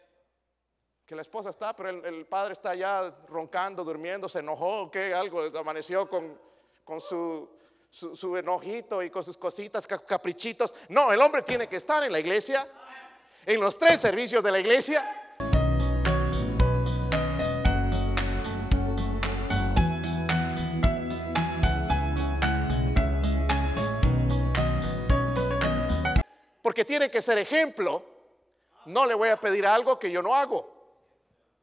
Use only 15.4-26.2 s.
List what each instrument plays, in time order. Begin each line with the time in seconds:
Already playing: upright bass A1, five-string banjo E3 G#3 C#4 E4, steel-string acoustic guitar G#3 C#4 E4 G#4, reed electric piano C#4 G#4 E5, upright piano C#5
15.51 upright bass B1, steel-string acoustic guitar B2 D#3 F#3 C#4 D#4 B4, five-string banjo D#3, reed electric piano C#4 B4 D#5, upright piano D#5, kick
15.79 steel-string acoustic guitar F#3 C#4 D#4 B4, five-string banjo C#4, tambourine
15.93 steel-string acoustic guitar F#3 C#4 D#4 B4
16.05 steel-string acoustic guitar B2 D#3 F#3 C#4 D#4 B4, five-string banjo F#4, upright piano C#5, clap
16.32 upright bass A1, five-string banjo B3, tambourine
16.47 steel-string acoustic guitar F#3 C#4 D#4 B4
16.58 upright bass B1, steel-string acoustic guitar F#3 C#4 D#4 B4, reed electric piano C#4 B4 D#5, five-string banjo C#4, upright piano B4, kick
16.73 steel-string acoustic guitar F#3 C#4 D#4 B4
16.85 steel-string acoustic guitar F#3 C#4 D#4 B4, five-string banjo B3, tambourine
16.99 steel-string acoustic guitar F#3 C#4 D#4 B4
17.11 steel-string acoustic guitar B2 D#3 F#3 C#4 D#4 B4, reed electric piano C#4 B4 D#5, five-string banjo C#4, upright piano D#5, clap
17.38 upright bass E1, steel-string acoustic guitar F#3 C#4 D#4 B4, five-string banjo B3, upright piano D#5, tambourine
17.65 upright bass F#1, steel-string acoustic guitar F#3 C#4 F#4 A4, five-string banjo F#3, reed electric piano C#4 G#4 F#5, upright piano F#5, kick
17.73 reed electric piano A4
17.91 steel-string acoustic guitar F#3 C#4 F#4 A4, five-string banjo C#4, tambourine
18.06 steel-string acoustic guitar C#4 F#4 A4
18.18 steel-string acoustic guitar F#3 C#4 F#4 A4, five-string banjo F#4, clap
18.44 upright bass F#1, five-string banjo A3, tambourine
18.59 steel-string acoustic guitar C#4 F#4 A4
18.71 upright bass F#1, steel-string acoustic guitar F#3 C#4 F#4 A4, reed electric piano C#4 A4 F#5, five-string banjo C#4, kick
18.86 steel-string acoustic guitar C#4 F#4 A4
18.97 steel-string acoustic guitar F#3 C#4 F#4 A4, five-string banjo A3, tambourine
19.12 steel-string acoustic guitar C#4 F#4 A4
19.23 steel-string acoustic guitar F#3 C#4 F#4 A4, reed electric piano C#4 A4 F#5, five-string banjo C#4, clap
19.38 steel-string acoustic guitar C#4 F#4 A4
19.50 upright bass F#1, steel-string acoustic guitar F#3 C#4 F#4 A4, five-string banjo A3, upright piano F#5, tambourine
19.76 upright bass E2, five-string banjo E3, steel-string acoustic guitar E3 F#3 B3 E4 B4, reed electric piano B3 F#4 E5, upright piano G#5, kick
20.03 steel-string acoustic guitar F#3 B3 E4 B4, five-string banjo E4, tambourine
20.18 steel-string acoustic guitar B3 E4 B4
20.29 steel-string acoustic guitar E3 F#3 B3 B4, five-string banjo F#4, upright piano F#5, clap
20.56 upright bass D#2, five-string banjo B3, tambourine
20.71 steel-string acoustic guitar B3 E4 B4
20.82 upright bass E2, steel-string acoustic guitar F#3 B3 E4 B4, reed electric piano B3 F#4 D#5, five-string banjo E4, upright piano E5, kick
20.92 reed electric piano E5
20.97 steel-string acoustic guitar B3 E4 B4
21.09 steel-string acoustic guitar F#3 B3 E4 B4, five-string banjo B3, tambourine
21.23 steel-string acoustic guitar B3 E4 B4
21.35 steel-string acoustic guitar E3 F#3 B3 E4 B4, reed electric piano B3 F#4 E5, five-string banjo E4, upright piano G#5, clap
21.51 steel-string acoustic guitar B3 E4 B4
21.63 upright bass C#2, five-string banjo E3, steel-string acoustic guitar G#3 C#4 E4 G#4, reed electric piano C#4 G#4 E5, upright piano F#5, kick, tambourine
21.90 upright bass C#2, steel-string acoustic guitar C#3 G#3 C#4 E4 G#4, five-string banjo E3, upright piano G#5
22.16 steel-string acoustic guitar G#3 C#4 E4 G#4, five-string banjo C#4, tambourine
22.31 steel-string acoustic guitar C#4 E4 G#4
22.42 steel-string acoustic guitar C#3 G#3 C#4 E4 G#4, five-string banjo E4, upright piano F#5, clap
22.69 upright bass B1, five-string banjo G#3, tambourine
22.84 steel-string acoustic guitar C#4 E4 G#4
22.94 upright bass C#2, steel-string acoustic guitar G#3 C#4 E4 G#4, reed electric piano C#4 G#4 E5, five-string banjo C#4, upright piano E5, kick
23.10 steel-string acoustic guitar C#4 E4 G#4
23.22 steel-string acoustic guitar G#3 C#4 E4 G#4, five-string banjo G#3, tambourine
23.37 steel-string acoustic guitar C#4 E4 G#4
23.48 steel-string acoustic guitar C#3 G#3 C#4 E4 G#4, reed electric piano C#4 G#4 E5, five-string banjo C#4, upright piano G#5, clap
23.63 steel-string acoustic guitar C#4 E4 G#4
23.74 upright bass A1, steel-string acoustic guitar G#3 C#4 E4 G#4, five-string banjo G#3, upright piano C#5, tambourine
24.01 upright bass B1, steel-string acoustic guitar B2 D#3 F#3 C#4 D#4 B4, five-string banjo D#3, reed electric piano C#4 B4 D#5, kick
24.28 steel-string acoustic guitar F#3 C#4 D#4 B4, five-string banjo C#4, tambourine
24.43 steel-string acoustic guitar F#3 C#4 D#4 B4
24.56 steel-string acoustic guitar B2 D#3 F#3 C#4 D#4 B4, five-string banjo F#4, upright piano D#5, clap
24.82 upright bass A1, five-string banjo B3, tambourine
24.96 steel-string acoustic guitar F#3 C#4 D#4 B4
25.08 upright bass B1, steel-string acoustic guitar F#3 C#4 D#4 B4, reed electric piano C#4 B4 D#5, five-string banjo C#4, upright piano C#5, kick
25.23 steel-string acoustic guitar F#3 C#4 D#4 B4
25.35 steel-string acoustic guitar F#3 C#4 D#4 B4, five-string banjo B3, upright piano B4, tambourine
25.50 steel-string acoustic guitar F#3 C#4 D#4 B4, upright piano C#5
25.62 steel-string acoustic guitar B2 D#3 F#3 C#4 D#4 B4, reed electric piano C#4 B4 D#5, five-string banjo C#4, upright piano D#5, clap
25.76 steel-string acoustic guitar F#3 C#4 D#4 B4
25.88 upright bass D#2, steel-string acoustic guitar F#3 C#4 D#4 B4, five-string banjo B3, tambourine
26.05 upright piano F#5
26.15 upright bass E2, steel-string acoustic guitar E3 G#3 B3 E4 B4, five-string banjo E3, reed electric piano B3 G#4 E5, kick